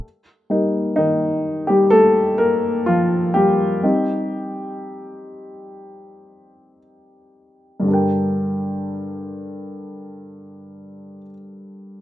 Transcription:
<<
  \new Staff \with { instrumentName = "Grand piano" } { \time 4/4 \key g \minor \tempo 4 = 60 r4 <ees ees'>8. <g g'>16 <a a'>8 <bes bes'>8 <f f'>8 <g g'>8~ | <g g'>2. r4 | r1 | }
  \new Staff \with { instrumentName = "Grand piano" } { \time 4/4 \key g \minor r8 <g bes ees'>4. r2 | <g c' ees'>1 | <g, d g d' bes' g''>1 | }
>>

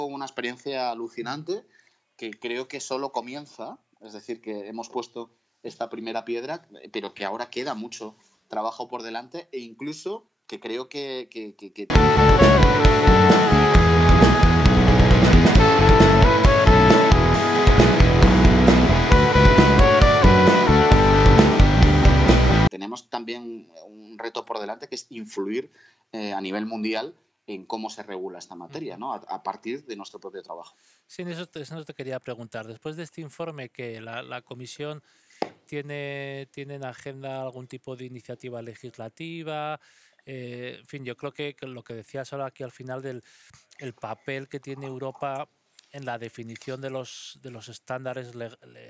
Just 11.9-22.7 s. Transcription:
<<
  \new Staff \with { instrumentName = "Trumpet" } { \time 4/4 \key a \major \tempo 4 = 134 a'8 a'8 cis''8 b'8 a'8 a'4 gis'8~ | gis'2. r4 | a'8 a'4 b'16. b'32 cis''8 a'4 gis'8~ | gis'4. r2 r8 |
b'8 b'4 cis''8 d''8 b'4 a'8~ | a'4. r2 r8 | }
  \new Staff \with { instrumentName = "Overdriven electric guitar" } { \time 4/4 \key a \major <d a d' fis'>8 <a d' fis'>8 <d a d' fis'>8 <a d' fis'>8 <d a d' fis'>8 <d a d' fis'>8 <d a d' fis'>8 <a d' fis'>8 | <e, b, e gis b gis'>8 <e gis b gis'>8 <e, b, e gis b gis'>8 <e gis b gis'>8 <e gis b gis'>8 <e, b, e gis b gis'>8 <e gis b gis'>8 <e gis b gis'>8 | <a, e a cis' e'>8 <a cis' e'>8 <a, e a cis' e'>8 <a cis' e'>8 <e a cis' e'>8 <a, e a cis' e'>8 <e a cis' e'>8 <e, b, e gis b e'>8 | <e, b, e gis b e'>8 <e gis b e'>8 <e, b, e gis b e'>8 <e gis b e'>8 <e gis b e'>8 <e, b, e gis b e'>8 <e gis b e'>8 <e gis b e'>8 |
<d a d' fis'>8 <a d' fis'>8 <d a d' fis'>8 <a d' fis'>8 <d a d' fis'>8 <d a d' fis'>8 <d a d' fis'>8 <a d' fis'>8 | <g, d g b d' g'>8 <g b d' g'>8 <g, d g b d' g'>8 <g b d' g'>8 <g b d' g'>8 <g, d g b d' g'>8 <g b d' g'>8 <g b d' g'>8 | }
  \new Staff \with { instrumentName = "Overdriven electric guitar" } { \time 4/4 \key a \major <d a d' fis'>8 <a d' fis'>8 <d a d' fis'>4. <a d' fis'>8 <d a d' fis'>8 <a d' fis'>8 | <e, b, e gis b gis'>8 <e gis b gis'>8 <e, b, e gis b gis'>4. <e gis b gis'>8 <e gis b gis'>8 <e gis b gis'>8 | <a, e a cis' a'>8 <a cis' a'>8 <a, e a cis' a'>4. <a cis' a'>8 <e a cis' a'>8 <e, b, e gis b gis'>8 | <e, b, e gis b gis'>8 <e gis b gis'>8 <e, b, e gis b gis'>4. <e gis b gis'>8 <e gis b gis'>8 <e gis b gis'>8 |
<d a d' fis'>8 <a d' fis'>8 <d a d' fis'>4. <a d' fis'>8 <d a d' fis'>8 <a d' fis'>8 | <g, d g b d' g'>8 <g b d' g'>8 <g, d g b d' g'>4. <g b d' g'>8 <g b d' g'>8 <g b d' g'>8 | }
  \new Staff \with { instrumentName = "Fingered electric bass" } { \clef bass \time 4/4 \key a \major d,16 r16 cis,16 r16 cis,8 r4 fis,8 r8 d,16 r16 | e,4 b,,16 r16 e,8 b,,4. e,16 r16 | a,,16 r16 fis,,16 r16 fis,,8 r4 b,,8 r8 e,,8 | r4 b,,16 r16 e,,8 b,,4. e,,16 r16 |
d,16 r16 cis,16 r16 cis,8 r4 fis,8 r8 d,16 r16 | g,,4 d,16 r16 g,,8 d,8 cis,8 b,,8 a,,8 | }
  \new DrumStaff \with { instrumentName = "Drums" } \drummode { \time 4/4 <hho bd>8. bd16 <hho sn>8 bd8 <hho bd>8 bd8 <hho sn>4 | <hho bd>8. bd16 <hho sn>8 bd8 bd16 bd16 bd16 bd16 bd16 sn16 bd16 sn16 | <cymc bd>8. bd16 <hho sn>8 bd8 <hho bd>8 bd8 <hho sn>8 bd8 | hho8. bd16 <hho sn>8 bd8 <hho bd>8 bd8 <hho sn>4 |
<hho bd>8. bd16 <hho sn>8 bd8 <hho bd>8 bd8 <hho sn>4 | <hho bd>8. bd16 <hho sn>8 bd8 <hho bd>8 bd8 <hho sn>4 | }
>>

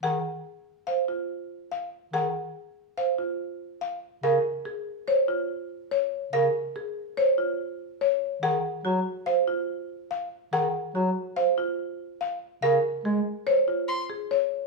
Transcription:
<<
  \new Staff \with { instrumentName = "Violin" } { \time 5/4 \key aes \mixolydian \tempo 4 = 143 r1 r4 | r1 r4 | r1 r4 | r1 r4 |
r1 r4 | r1 r4 | r2. c'''8 r4. | }
  \new Staff \with { instrumentName = "Marimba" } { \time 5/4 \key aes \mixolydian ges''8 r4. f''8 r4. f''8 r8 | ges''8 r4. f''8 r4. f''8 r8 | f''8 r4. des''8 r4. des''8 r8 | f''8 r4. des''8 r4. des''8 r8 |
ges''8 r4. f''8 r4. f''8 r8 | ges''8 r4. f''8 r4. f''8 r8 | f''8 r4. des''8 r4. des''8 r8 | }
  \new Staff \with { instrumentName = "Marimba" } { \time 5/4 \key aes \mixolydian aes'8 r4. c''8 f'8 r2 | aes'8 r4. c''8 f'8 r2 | bes'8 r8 aes'8 r8 c''8 f'8 r2 | bes'8 r8 aes'8 r8 c''8 f'8 r2 |
aes'8 r8 ges'8 r8 c''8 f'8 r2 | aes'8 r8 ges'8 r8 c''8 f'8 r2 | bes'8 r8 aes'8 r8 c''8 f'8 r8 aes'8 r4 | }
  \new Staff \with { instrumentName = "Bass clarinet" } { \clef bass \time 5/4 \key aes \mixolydian ees8 r1 r8 | ees8 r1 r8 | des8 r1 r8 | des8 r1 r8 |
ees8 r8 ges8 r2. r8 | ees8 r8 ges8 r2. r8 | des8 r8 aes8 r2. r8 | }
>>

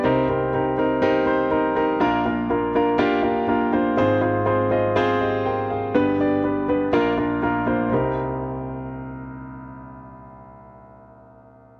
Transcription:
<<
  \new Staff \with { instrumentName = "Grand piano" } { \time 4/4 \key c \minor \tempo 4 = 122 << { r1 | r1 | r2 r8 <g' ees''>8 <bes' g''>8 <aes' f''>8~ | <aes' f''>8 r2. r8 |
r1 | r1 | } \\ { <c' ees' g' bes'>8 <c' ees' g' bes'>8 <c' ees' g' bes'>8 <c' ees' g' bes'>8 <c' ees' g' bes'>8 <c' ees' g' c''>8 <c' ees' g' bes'>8 <c' ees' g' bes'>8 | <bes d' f' bes'>8 <bes d' f' bes'>8 <bes d' f' bes'>8 <bes d' f' bes'>8 <bes d' f' g'>8 <bes d' f' bes'>8 <bes d' f' bes'>8 <bes d' f' c''>8 | <c' f' aes' c''>8 <c' f' aes' c''>8 <c' f' aes' c''>8 <c' f' aes' ees''>8 <c' f' aes' c''>8 r4. | <b d' g' b'>8 <b d' g' d''>8 <b d' g' b'>8 <b d' g' b'>8 <bes d' f' bes'>8 <bes d' f' bes'>8 <bes d' f' bes'>8 <bes d' f' c''>8 |
<c' ees' g' bes'>1~ | <c' ees' g' bes'>1 | } >> }
  \new Staff \with { instrumentName = "Grand piano" } { \clef bass \time 4/4 \key c \minor <c, c>1 | <bes,, bes,>1 | <aes,, aes,>1 | <g,, g,>2 <bes,, bes,>2 |
c,1~ | c,1 | }
>>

